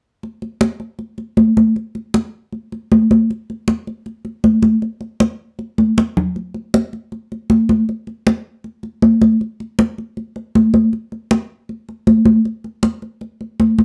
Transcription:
0.23 high conga soft
0.42 high conga soft
0.61 high conga medium
0.80 high conga soft
0.99 high conga soft
1.18 high conga soft
1.37 high conga medium
1.57 high conga medium
1.76 high conga soft
1.95 high conga soft
2.14 high conga medium
2.52 high conga soft
2.72 high conga soft
2.92 high conga medium
3.11 high conga medium
3.30 high conga soft
3.50 high conga soft
3.68 high conga medium
3.87 high conga soft
4.06 high conga soft
4.25 high conga soft
4.44 high conga medium
4.62 high conga medium
4.82 high conga soft
5.01 high conga soft
5.20 high conga medium
5.59 high conga soft
5.78 high conga medium
5.98 high conga medium
6.17 low conga medium
6.36 high conga soft
6.54 high conga soft
6.74 high conga medium
6.93 high conga soft
7.12 high conga soft
7.32 high conga soft
7.50 high conga medium
7.69 high conga medium
7.89 high conga soft
8.07 high conga soft
8.27 high conga medium
8.64 high conga soft
8.83 high conga soft
9.02 high conga medium
9.22 high conga medium
9.41 high conga soft
9.60 high conga soft
9.79 high conga medium
9.98 high conga soft
10.17 high conga soft
10.36 high conga soft
10.55 high conga medium
10.74 high conga medium
10.93 high conga soft
11.12 high conga soft
11.31 high conga medium
11.69 high conga soft
11.89 high conga soft
12.07 high conga medium
12.25 high conga medium
12.45 high conga soft
12.64 high conga soft
12.83 high conga medium
13.02 high conga soft
13.21 high conga soft
13.41 high conga soft
13.60 high conga medium
13.78 high conga medium

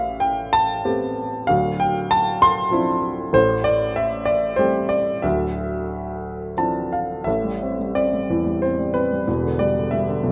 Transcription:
0.00 1.44 A1 medium
0.00 1.44 A2 medium
0.00 1.51 E5 medium
0.00 0.22 F5 medium
0.20 0.51 G5 medium
0.53 1.44 A5 loud
0.85 1.47 A3 medium
0.85 1.47 B3 soft
0.85 1.46 C4 soft
0.85 1.46 G4 medium
1.47 3.31 D1 medium
1.47 3.31 D2 medium
1.47 1.80 F5 medium
1.80 2.09 G5 medium
2.11 2.43 A5 loud
2.42 3.37 C6 loud
2.71 3.32 F3 medium
2.71 3.32 C4 medium
2.71 3.33 D4 soft
2.71 3.33 E4 medium
3.33 5.20 A1 medium
3.33 5.20 A2 medium
3.33 3.67 C5 loud
3.64 3.97 D5 loud
3.96 4.29 E5 loud
4.25 4.56 D5 medium
4.56 5.22 G3 medium
4.56 5.22 A3 medium
4.56 5.22 C4 medium
4.56 5.22 G4 medium
4.56 4.92 C5 medium
4.89 5.24 D5 medium
5.22 7.23 D1 medium
5.22 7.23 D2 medium
5.22 6.53 E5 medium
6.57 7.26 E3 soft
6.57 7.25 F3 soft
6.57 7.25 C4 soft
6.57 7.26 D4 soft
6.57 6.90 A5 medium
6.92 7.25 F5 medium
7.24 9.24 A1 medium
7.24 9.24 A2 medium
7.24 7.97 E5 medium
7.44 7.78 G3 soft
7.63 7.94 C4 soft
7.80 8.12 G3 soft
7.95 8.62 C4 medium
7.95 8.65 D5 medium
8.14 8.45 G3 soft
8.30 9.24 E2 medium
8.30 9.26 E3 medium
8.46 8.78 G3 medium
8.62 8.93 C4 soft
8.62 8.96 C5 medium
8.80 9.11 G3 soft
8.94 9.27 C4 soft
8.94 9.62 B4 medium
9.12 9.28 G3 soft
9.28 10.32 E1 medium
9.28 10.32 E2 medium
9.44 9.76 D3 medium
9.59 9.92 G3 medium
9.59 9.89 D5 medium
9.78 10.07 D3 medium
9.91 10.32 G3 medium
9.91 10.32 E5 medium
10.09 10.32 D3 medium
10.23 10.32 B1 medium
10.23 10.32 B2 medium

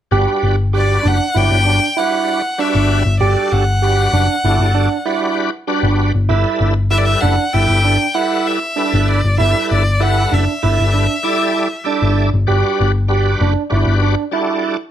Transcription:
0.11 0.25 G1 medium
0.11 0.56 G3 medium
0.11 0.56 D4 medium
0.11 0.56 F#4 medium
0.11 0.54 G4 medium
0.11 0.56 B4 medium
0.43 0.97 G1 medium
0.73 1.18 G3 medium
0.73 1.18 D4 medium
0.73 1.18 F#4 medium
0.73 0.95 G4 medium
0.73 1.18 B4 medium
0.73 1.09 D5 medium
1.03 1.18 F#1 medium
1.03 1.25 D4 medium
1.07 1.39 F#5 medium
1.35 1.49 G1 medium
1.35 1.80 F#3 medium
1.35 1.80 G3 medium
1.35 1.80 D4 medium
1.35 1.56 E4 medium
1.35 1.80 B4 medium
1.35 1.99 G5 loud
1.51 1.78 G1 medium
1.66 1.87 D4 medium
1.97 2.42 G3 medium
1.97 2.42 D4 medium
1.97 2.39 E4 medium
1.97 2.42 F#4 medium
1.97 2.42 B4 medium
1.97 2.61 F#5 medium
2.58 3.03 G3 medium
2.58 3.03 D4 medium
2.58 3.01 D4 medium
2.58 3.03 F#4 medium
2.58 3.03 B4 medium
2.58 3.19 E5 medium
2.75 3.02 G1 medium
3.06 3.19 G1 medium
3.20 3.35 G1 medium
3.20 3.65 G3 medium
3.20 3.65 D4 medium
3.20 3.65 F#4 medium
3.20 3.63 G4 medium
3.20 3.65 A4 medium
3.20 3.54 D5 medium
3.52 4.06 G1 medium
3.52 5.38 F#5 medium
3.82 4.27 G3 medium
3.82 4.27 D4 medium
3.82 4.27 F#4 medium
3.82 4.04 G4 medium
3.82 4.28 B4 medium
4.13 4.27 F#1 medium
4.13 4.35 D4 medium
4.44 4.58 G1 medium
4.44 4.89 G3 medium
4.44 4.89 D4 medium
4.44 4.66 E4 medium
4.44 4.89 F#4 medium
4.44 4.89 A4 medium
4.60 4.87 G1 medium
4.75 4.96 D4 medium
5.06 5.50 G3 medium
5.06 5.50 D4 medium
5.06 5.48 E4 medium
5.06 5.51 F#4 medium
5.06 5.51 B4 medium
5.67 6.12 G3 medium
5.67 6.10 D4 medium
5.67 6.12 D4 medium
5.67 6.12 F#4 medium
5.67 6.13 B4 medium
5.83 6.10 G1 medium
6.14 6.28 G1 medium
6.29 6.44 G1 medium
6.29 6.74 G3 medium
6.29 6.72 E4 medium
6.29 6.74 E4 medium
6.29 6.74 A4 medium
6.29 6.74 B4 medium
6.60 7.15 G1 medium
6.91 7.36 G3 medium
6.91 7.12 E4 medium
6.91 7.36 E4 medium
6.91 7.36 A4 medium
6.91 7.36 B4 medium
6.91 6.99 E5 medium
6.98 7.07 D5 medium
7.05 7.22 E5 medium
7.21 7.36 F#1 medium
7.21 7.44 D4 medium
7.21 7.54 F#5 medium
7.53 7.68 G1 medium
7.53 7.98 G3 medium
7.53 7.98 E4 medium
7.53 7.75 E4 medium
7.53 7.98 A4 medium
7.53 7.98 B4 medium
7.53 8.15 G5 loud
7.69 7.96 G1 medium
7.85 8.06 D4 medium
8.14 8.59 G3 medium
8.14 8.57 E4 medium
8.14 8.60 E4 medium
8.14 8.60 A4 medium
8.14 8.60 B4 medium
8.14 8.48 F#5 medium
8.47 9.09 E5 medium
8.76 9.21 G3 medium
8.76 9.19 D4 medium
8.76 9.21 E4 medium
8.76 9.21 A4 medium
8.76 9.22 B4 medium
8.94 9.20 G1 medium
9.08 9.39 D5 medium
9.24 9.37 G1 medium
9.38 9.53 G1 medium
9.38 9.84 G3 medium
9.38 9.81 E4 medium
9.38 9.84 E4 medium
9.38 9.84 A4 medium
9.38 9.84 B4 medium
9.38 9.68 E5 medium
9.71 10.25 G1 medium
9.71 10.04 D5 medium
10.00 10.45 G3 medium
10.00 10.45 E4 medium
10.00 10.22 E4 medium
10.00 10.45 A4 medium
10.00 10.45 B4 medium
10.00 10.35 F#5 medium
10.31 10.46 F#1 medium
10.31 10.53 D4 medium
10.31 12.18 E5 medium
10.62 10.77 G1 medium
10.62 11.07 G3 medium
10.62 11.07 E4 medium
10.62 10.84 E4 medium
10.62 11.07 A4 medium
10.62 11.07 B4 medium
10.80 11.06 G1 medium
10.94 11.15 D4 medium
11.23 11.68 G3 medium
11.23 11.68 E4 medium
11.23 11.67 E4 medium
11.23 11.68 A4 medium
11.23 11.69 D5 medium
11.84 12.29 G3 medium
11.84 12.29 D4 medium
11.84 12.30 E4 medium
11.84 12.30 A4 medium
11.84 12.30 D5 medium
12.02 12.29 G1 medium
12.34 12.47 G1 medium
12.47 12.62 G1 medium
12.47 12.92 G3 medium
12.47 12.92 D4 medium
12.47 12.92 F#4 medium
12.47 12.90 G4 medium
12.47 12.92 B4 medium
12.80 13.34 G1 medium
13.08 13.53 G3 medium
13.08 13.53 D4 medium
13.08 13.54 F#4 medium
13.08 13.31 G4 medium
13.08 13.54 B4 medium
13.41 13.54 F#1 medium
13.41 13.62 D4 medium
13.70 13.85 G1 medium
13.70 14.15 G3 medium
13.70 14.15 D4 medium
13.70 13.93 E4 medium
13.70 14.15 F#4 medium
13.70 14.15 B4 medium
13.87 14.14 G1 medium
14.02 14.24 D4 medium
14.31 14.77 G3 medium
14.31 14.77 D4 medium
14.31 14.76 E4 medium
14.31 14.77 F#4 medium
14.31 14.77 A4 medium

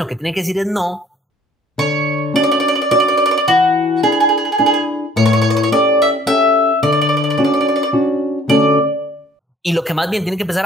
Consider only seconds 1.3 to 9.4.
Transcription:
1.78 2.33 D3 medium
1.78 2.31 C#5 medium
2.34 2.79 C#4 soft
2.34 2.80 D4 soft
2.34 2.80 F#4 soft
2.34 2.42 D5 medium
2.43 2.50 D5 medium
2.52 2.59 D5 medium
2.60 2.67 D5 medium
2.68 2.74 D5 medium
2.75 2.80 D5 soft
2.82 2.89 D5 medium
2.91 3.36 C#4 soft
2.91 3.36 D4 soft
2.91 3.36 F#4 soft
2.91 2.99 D5 medium
3.00 3.07 D5 medium
3.08 3.16 D5 medium
3.17 3.24 D5 medium
3.26 3.30 D5 medium
3.31 3.36 D5 medium
3.38 3.45 D5 medium
3.48 4.02 E3 medium
3.48 4.00 F#4 medium
4.03 4.48 D4 soft
4.03 4.48 E4 soft
4.03 4.11 G#4 medium
4.03 4.49 G#4 soft
4.12 4.19 G#4 soft
4.20 4.28 G#4 soft
4.29 4.36 G#4 soft
4.38 4.43 G#4 soft
4.45 4.51 G#4 soft
4.52 4.57 G#4 soft
4.58 5.04 D4 soft
4.58 5.04 E4 soft
4.58 4.65 G#4 soft
4.58 5.05 G#4 soft
4.66 4.73 G#4 medium
4.74 4.81 G#4 soft
5.16 5.70 A2 medium
5.16 5.24 C#5 medium
5.25 5.32 C#5 medium
5.33 5.40 C#5 medium
5.42 5.49 C#5 medium
5.50 5.55 C#5 medium
5.57 5.62 C#5 medium
5.63 5.69 C#5 medium
5.72 6.16 C#4 soft
5.72 6.16 G4 soft
5.72 6.16 A4 soft
5.72 6.00 D5 medium
6.02 6.09 E5 medium
6.26 6.71 C#4 soft
6.26 6.71 G4 soft
6.26 6.71 A4 soft
6.26 6.78 E5 loud
6.83 7.36 D3 medium
6.83 6.90 D5 medium
6.92 6.99 D5 soft
7.01 7.08 D5 medium
7.09 7.15 D5 soft
7.17 7.22 D5 soft
7.24 7.29 D5 soft
7.30 7.36 D5 soft
7.38 7.83 C#4 soft
7.38 7.83 D4 soft
7.38 7.83 F#4 soft
7.38 7.43 D5 soft
7.44 7.51 D5 soft
7.54 7.59 D5 soft
7.61 7.67 D5 soft
7.68 7.74 D5 soft
7.76 7.81 D5 soft
7.83 7.88 D5 medium
7.93 8.38 C#4 soft
7.93 8.38 D4 soft
7.93 8.38 F#4 soft
8.48 8.77 D3 soft
8.48 8.77 A3 soft
8.48 8.78 C#4 soft
8.48 8.78 F#4 soft
8.48 8.78 A4 soft
8.48 8.78 D5 medium

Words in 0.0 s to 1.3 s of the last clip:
lo que tiene que decir es no